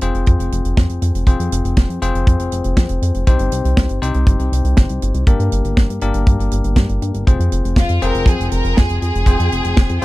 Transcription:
0.01 analog synth bass F1, tine electric piano C4 F4 G#4 C5, closed hi-hat
0.14 analog synth bass F1, closed hi-hat
0.26 analog synth bass F2, kick, closed hi-hat
0.39 analog synth bass F1, closed hi-hat
0.52 analog synth bass F1, closed hi-hat
0.64 analog synth bass F1, closed hi-hat
0.77 analog synth bass F2, kick, snare, closed hi-hat
0.89 analog synth bass F1, closed hi-hat
1.02 analog synth bass F2, closed hi-hat
1.14 analog synth bass F1, closed hi-hat
1.27 analog synth bass F1, tine electric piano C4 F4 G#4 C5, kick, closed hi-hat
1.40 analog synth bass F2, closed hi-hat
1.52 analog synth bass F1, closed hi-hat
1.65 analog synth bass F1, closed hi-hat
1.77 analog synth bass F1, kick, snare, closed hi-hat
1.89 analog synth bass F2, closed hi-hat
2.02 analog synth bass F1, tine electric piano C4 F4 G#4 C5, closed hi-hat
2.15 analog synth bass F1, closed hi-hat
2.27 analog synth bass F2, kick, closed hi-hat
2.40 analog synth bass F1, closed hi-hat
2.52 analog synth bass F1, closed hi-hat
2.64 analog synth bass F1, closed hi-hat
2.77 analog synth bass F2, kick, snare, closed hi-hat
2.89 analog synth bass F1, closed hi-hat
3.02 analog synth bass F2, closed hi-hat
3.14 analog synth bass F1, closed hi-hat
3.27 analog synth bass C2, tine electric piano C4 D#4 G4 C5, kick, closed hi-hat
3.39 analog synth bass G1, closed hi-hat
3.52 analog synth bass C2, closed hi-hat
3.65 analog synth bass C2, closed hi-hat
3.77 analog synth bass C2, kick, snare, closed hi-hat
3.89 analog synth bass G1, closed hi-hat
4.02 analog synth bass C2, tine electric piano C4 D#4 G4 C5, closed hi-hat
4.14 analog synth bass C2, closed hi-hat
4.27 analog synth bass G1, kick, closed hi-hat
4.40 analog synth bass C2, closed hi-hat
4.52 analog synth bass C2, closed hi-hat
4.64 analog synth bass C2, closed hi-hat
4.77 analog synth bass G1, kick, snare, closed hi-hat
4.89 analog synth bass C2, closed hi-hat
5.02 analog synth bass G1, closed hi-hat
5.14 analog synth bass C2, closed hi-hat
5.27 analog synth bass G1, tine electric piano A#3 D4 G4 A#4, kick, closed hi-hat
5.39 analog synth bass G2, closed hi-hat
5.52 analog synth bass G1, closed hi-hat
5.64 analog synth bass G1, closed hi-hat
5.77 analog synth bass G1, kick, snare, closed hi-hat
5.89 analog synth bass G2, closed hi-hat
6.01 analog synth bass G1, tine electric piano A#3 D4 G4 A#4, closed hi-hat
6.14 analog synth bass G1, closed hi-hat
6.27 analog synth bass G2, kick, closed hi-hat
6.40 analog synth bass G1, closed hi-hat
6.51 analog synth bass G1, closed hi-hat
6.64 analog synth bass G1, closed hi-hat
6.76 analog synth bass G2, kick, snare, closed hi-hat
6.89 analog synth bass G1, closed hi-hat
7.02 analog synth bass G2, closed hi-hat
7.14 analog synth bass G1, closed hi-hat
7.27 analog synth bass F1, tine electric piano C4 F4 G#4 C5, kick, closed hi-hat
7.39 analog synth bass F2, closed hi-hat
7.52 analog synth bass F1, closed hi-hat
7.64 analog synth bass F1, closed hi-hat
7.76 analog synth bass F1, violin section F4, kick, snare, closed hi-hat
7.89 analog synth bass F2, closed hi-hat
8.02 analog synth bass F1, tine electric piano C4 F4 G#4 C5, violin section A#4, closed hi-hat
8.15 analog synth bass F1, closed hi-hat
8.26 analog synth bass F2, violin section G#4, kick, closed hi-hat
8.40 analog synth bass F1, closed hi-hat
8.52 analog synth bass F1, violin section A#4, closed hi-hat
8.65 analog synth bass F1, closed hi-hat
8.77 analog synth bass F2, violin section G#4, kick, snare, closed hi-hat
8.89 analog synth bass F1, closed hi-hat
9.02 analog synth bass F2, violin section G#4, closed hi-hat
9.14 analog synth bass F1, closed hi-hat
9.26 analog synth bass F1, tine electric piano C4 F4 G#4 C5, kick, closed hi-hat
9.40 analog synth bass F2, closed hi-hat
9.52 analog synth bass F1, closed hi-hat
9.64 analog synth bass F1, closed hi-hat
9.77 analog synth bass F1, kick, snare, closed hi-hat
9.89 analog synth bass F2, closed hi-hat

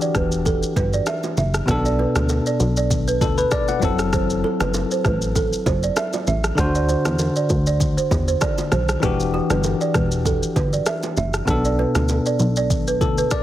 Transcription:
Already playing: tine electric piano E3 D4 F#4 G4
0.01 balafon D5, shaker
0.15 analog synth bass E1, balafon B4, kick, cross-stick, high bongo, shaker
0.32 shaker
0.45 balafon A4, kick, low conga, shaker
0.63 shaker
0.76 analog synth bass G1, balafon B4, kick, low bongo, shaker
0.93 balafon D5, shaker
1.06 balafon E5, cross-stick, high bongo, shaker
1.23 low bongo, shaker
1.37 analog synth bass F#1, balafon E5, low conga, shaker
1.54 cross-stick, shaker
1.66 analog synth bass B1, tine electric piano B2 B3 D4, kick, cross-stick, low conga, shaker
1.71 tine electric piano A4
1.85 balafon D5, shaker
1.99 balafon B4, low bongo
2.16 analog synth bass D2, cross-stick, low bongo, shaker
2.29 high bongo, shaker
2.46 balafon D5, shaker
2.60 analog synth bass B1, high bongo, shaker
2.77 balafon D5, shaker
2.90 kick, low conga, shaker
3.08 balafon B4, shaker
3.21 analog synth bass D2, tine electric piano A4, kick, low bongo, shaker
3.38 tine electric piano B4, balafon B4, shaker
3.51 tine electric piano D5, balafon D5, kick, cross-stick, high bongo, shaker
3.68 tine electric piano F#5, low bongo, shaker
3.80 analog synth bass F#1, tine electric piano F#3 C4 E4, balafon C5, kick, low conga, shaker
3.85 tine electric piano A4
3.99 cross-stick, shaker
4.13 balafon C5, kick, cross-stick, low conga, shaker
4.30 shaker
4.44 balafon A4, low bongo
4.60 analog synth bass F#1, balafon B4, cross-stick, low bongo, shaker
4.74 high bongo, shaker
4.91 balafon C5, shaker
5.04 analog synth bass A1, balafon B4, kick, cross-stick, high bongo, shaker
5.22 shaker
5.35 balafon A4, kick, low conga, shaker
5.53 shaker
5.66 analog synth bass F#1, balafon C5, kick, low bongo, shaker
5.83 balafon D5, shaker
5.96 balafon E5, cross-stick, high bongo, shaker
6.13 low bongo, shaker
6.27 analog synth bass A1, balafon E5, low conga, shaker
6.44 cross-stick, shaker
6.55 analog synth bass D2, tine electric piano D3 D4 F#4, kick, cross-stick, low conga, shaker
6.60 tine electric piano C5
6.75 balafon D5, shaker
6.89 balafon C5, low bongo, shaker
7.05 analog synth bass E2, cross-stick, low bongo, shaker
7.19 high bongo, shaker
7.36 balafon D5, shaker
7.49 analog synth bass D2, kick, high bongo, shaker
7.66 balafon D5, shaker
7.80 kick, low conga, shaker
7.97 balafon C5, shaker
8.11 analog synth bass E2, kick, low bongo, shaker
8.28 balafon C5, shaker
8.41 balafon D5, kick, cross-stick, high bongo, shaker
8.58 low bongo, shaker
8.72 analog synth bass B1, balafon C5, cross-stick, low conga, shaker
8.89 cross-stick, shaker
9.00 analog synth bass E1, tine electric piano E3 D4 F#4, balafon B4, kick, cross-stick, low conga, shaker
9.05 tine electric piano G4
9.20 shaker
9.34 balafon G4, low bongo
9.50 analog synth bass G1, balafon B4, cross-stick, low bongo, shaker
9.64 high bongo, shaker
9.81 balafon D5, shaker
9.94 analog synth bass E1, balafon B4, kick, cross-stick, high bongo, shaker
10.12 shaker
10.25 balafon A4, kick, low conga, shaker
10.43 shaker
10.56 analog synth bass G1, balafon B4, kick, low bongo, shaker
10.73 balafon D5, shaker
10.86 balafon E5, cross-stick, high bongo, shaker
11.03 low bongo, shaker
11.17 analog synth bass F#1, balafon E5, low conga, shaker
11.34 cross-stick, shaker
11.45 analog synth bass B1, tine electric piano B2 B3 D4, kick, cross-stick, low conga, shaker
11.50 tine electric piano A4
11.65 balafon D5, shaker
11.79 balafon B4, low bongo
11.95 analog synth bass D2, cross-stick, low bongo, shaker
12.09 high bongo, shaker
12.26 balafon D5, shaker
12.39 analog synth bass B1, high bongo, shaker
12.56 balafon D5, shaker
12.70 kick, low conga, shaker
12.88 balafon B4, shaker
13.01 analog synth bass D2, tine electric piano A4, kick, low bongo, shaker
13.18 balafon B4, shaker
13.31 tine electric piano D5, balafon D5, kick, cross-stick, high bongo, shaker

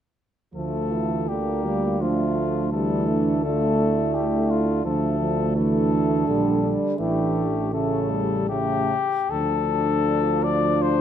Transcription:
0.54 tuba D2, euphonium F3, trombone section A3, french horn section F4, flugelhorn A4
0.91 euphonium E3
1.28 euphonium D3, trombone section A#3, flugelhorn G4
1.65 euphonium G3
2.01 euphonium F3, trombone section A3, french horn section D4, flugelhorn F4
2.71 euphonium E3, trombone section G3, french horn section D4, flugelhorn A4
3.08 trombone section A3
3.44 euphonium D3, french horn section F4, flugelhorn A4
3.79 french horn section E4
4.15 flugelhorn G4
4.50 flugelhorn F4
4.84 tuba D2, euphonium F3, trombone section A3, french horn section D4, flugelhorn A4
5.20 euphonium F3
5.56 euphonium E3, flugelhorn A4
6.28 tuba A#1, euphonium D3, trombone section G3
6.63 euphonium D3
6.99 tuba A1, euphonium E3, trombone section A3, flugelhorn G4
7.72 euphonium C#3, trombone section A3, french horn section C#4, flugelhorn A4
8.10 trombone section G3
8.49 euphonium C#3, trombone section A3, french horn section C#4, flugelhorn G4
9.30 tuba D2, euphonium F3, trombone section D4, french horn section F4, flugelhorn A4
10.44 flugelhorn D5
10.82 flugelhorn C5

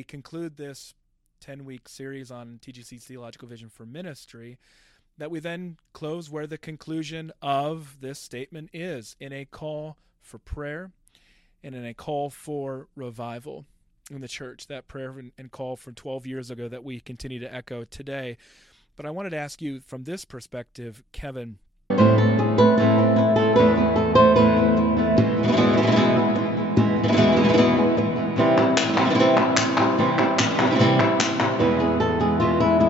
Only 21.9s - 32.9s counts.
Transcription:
21.98 nylon-string guitar A2 E3 A3 C4 E4 C5
22.18 nylon-string guitar A3 C4 E4 A4
22.38 nylon-string guitar G#4, muted nylon-string guitar stroke
22.58 nylon-string guitar A3 C4 E4 B4
22.78 nylon-string guitar A2 E3 A3 C4 E4 A4
22.98 nylon-string guitar A3 C4 E4
23.16 nylon-string guitar E4, muted nylon-string guitar stroke
23.36 nylon-string guitar A3 C4 E4 A4
23.56 nylon-string guitar E2 A2 E3 A3 B3 B4
23.60 nylon-string guitar E4
23.76 nylon-string guitar A3 B3 E4
23.80 nylon-string guitar E3
23.96 nylon-string guitar A4, muted nylon-string guitar stroke
24.15 nylon-string guitar E3 A3 B3 E4 C5
24.36 nylon-string guitar E2 A2 E3 A3 B3 E4 B4
24.56 nylon-string guitar E3 A3 B3 E4
24.77 nylon-string guitar E4, muted nylon-string guitar stroke
24.97 nylon-string guitar E3 A3 B3 E4
25.17 nylon-string guitar E2 B2 E3 G#3 B3 E4, muted nylon-string guitar stroke
25.37 nylon-string guitar E3 G#3 B3 E4
25.43 nylon-string guitar B2 E3 G#3 B3 E4
25.48 nylon-string guitar B2 E3 G#3 B3 E4
25.52 nylon-string guitar B2 E3 G#3 B3 E4
25.57 nylon-string guitar E2 B2 E3 G#3 B3 E4
25.68 nylon-string guitar B2 E3 G#3 B3 E4
25.72 nylon-string guitar B2 E3 G#3 B3 E4
25.77 nylon-string guitar E2 B2 E3 G#3 B3 E4
25.82 nylon-string guitar B2 E3 G#3 B3 E4
25.87 nylon-string guitar B2 E3 G#3 B3 E4
25.91 nylon-string guitar B2 E3 G#3 B3 E4
25.96 nylon-string guitar E2 B2 E3 G#3 B3 E4, muted nylon-string guitar stroke
26.17 nylon-string guitar E3 G#3 B3 E4
26.35 nylon-string guitar E3 G#3 B3 E4, muted nylon-string guitar stroke
26.57 nylon-string guitar E3 G#3 B3 E4
26.76 nylon-string guitar E2 B2 E3 G#3 B3 E4, muted nylon-string guitar stroke
26.96 nylon-string guitar E3 G#3 B3 E4
27.03 nylon-string guitar B2 E3 G#3 B3 E4
27.08 nylon-string guitar B2 E3 G#3 B3 E4
27.12 nylon-string guitar B2 E3 G#3 B3 E4
27.17 nylon-string guitar E2 B2 E3 G#3 B3 E4
27.27 nylon-string guitar B2 E3 G#3 B3 E4
27.32 nylon-string guitar B2 E3 G#3 B3 E4
27.36 nylon-string guitar E2 B2 E3 G#3 B3 E4
27.44 nylon-string guitar B2 E3 G#3 B3 E4
27.49 nylon-string guitar B2 E3 G#3 B3 E4
27.53 nylon-string guitar B2 E3 G#3 B3 E4, muted nylon-string guitar stroke
27.58 nylon-string guitar E2 B2 E3 G#3 B3 E4
27.76 nylon-string guitar E3 G#3 B3 E4
27.96 nylon-string guitar E3 G#3 B3 E4, muted nylon-string guitar stroke
28.16 nylon-string guitar E3 G#3 B3 E4
28.36 nylon-string guitar C3 E3 G3 C4 E4
28.57 nylon-string guitar G3 C4 E4
28.77 nylon-string guitar G3 C4 E4, muted nylon-string guitar stroke, clap
28.84 nylon-string guitar E3 G3 C4 E4
28.88 nylon-string guitar E3 G3 C4 E4
28.93 nylon-string guitar E3 G3 C4 E4
28.97 nylon-string guitar C3 E3 G3 C4 E4, clap
29.05 nylon-string guitar E3 G3 C4 E4
29.10 nylon-string guitar E3 G3 C4 E4
29.15 nylon-string guitar E3 G3 C4 E4, muted nylon-string guitar stroke
29.19 nylon-string guitar C3 E3 G3 C4 E4
29.37 nylon-string guitar G3 C4 E4, clap
29.57 nylon-string guitar E3 G3 C4 E4, muted nylon-string guitar stroke, clap
29.77 nylon-string guitar G3 C4 E4, clap
29.98 nylon-string guitar C3 E3 G3 C4 E4
30.18 nylon-string guitar G3 C4 E4, clap
30.38 nylon-string guitar G3 C4 E4, muted nylon-string guitar stroke, clap
30.45 nylon-string guitar E3 G3 C4 E4
30.50 nylon-string guitar E3 G3 C4 E4
30.54 nylon-string guitar E3 G3 C4 E4
30.59 nylon-string guitar C3 E3 G3 C4 E4, clap
30.66 nylon-string guitar E3 G3 C4 E4
30.71 nylon-string guitar E3 G3 C4 E4
30.75 nylon-string guitar E3 G3 C4 E4, muted nylon-string guitar stroke
30.79 nylon-string guitar C3 E3 G3 C4 E4
30.99 nylon-string guitar G3 C4 E4, clap
31.19 nylon-string guitar E3 G3 C4 E4, muted nylon-string guitar stroke, clap
31.40 nylon-string guitar G3 C4 E4, clap
31.59 nylon-string guitar E2 B2 E3 G#3 B3 E4 B4
31.79 nylon-string guitar E3 G#3 B3 E4 G#4
32.00 nylon-string guitar A4, muted nylon-string guitar stroke
32.20 nylon-string guitar E3 G#3 B3 E4 G#4
32.40 nylon-string guitar E2 B2 E3 G#3 B3 E4 F4
32.60 nylon-string guitar E3 G#3 B3 E4
32.80 nylon-string guitar G#3 E4, muted nylon-string guitar stroke

